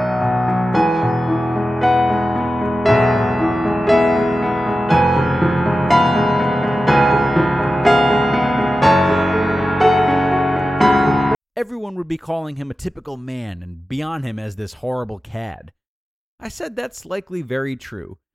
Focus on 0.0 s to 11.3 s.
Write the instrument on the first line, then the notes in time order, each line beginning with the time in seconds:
grand piano
Already playing: B1 B2 F#3 D#4 F#4 D#5
0.21 B2
0.48 F#3
0.74 E1 E2 B4 G#5
1.02 B2
1.28 E3
1.56 G#3
1.81 B3 B4 F#5
2.10 G#3
2.36 B3
2.61 G#3
2.85 B1 B2 G#4 E5
3.15 B2
3.39 E3
3.65 G#3
3.87 G#4 E5
3.92 B3
4.16 G#3
4.42 B3
4.67 G#3
4.89 F1 F2 B4 G#5
5.16 C#3
5.42 F3
5.66 G#3
5.90 B3 F5 B5
6.15 G#3
6.40 B3
6.63 G#3
6.87 C#2 C#3 B4 G#5
7.12 C#3
7.36 F3
7.59 G#3
7.85 B3 G#4 F5
8.10 G#3
8.33 B3
8.58 G#3
8.82 F#1 F#2 C#5 A5
9.09 C#3
9.33 A3
9.58 C#4
9.80 F#4 A4 F#5
10.08 C#4
10.31 F#4
10.56 C#4
10.80 C#2 C#3 F#5 B5
11.07 C#3
11.31 A3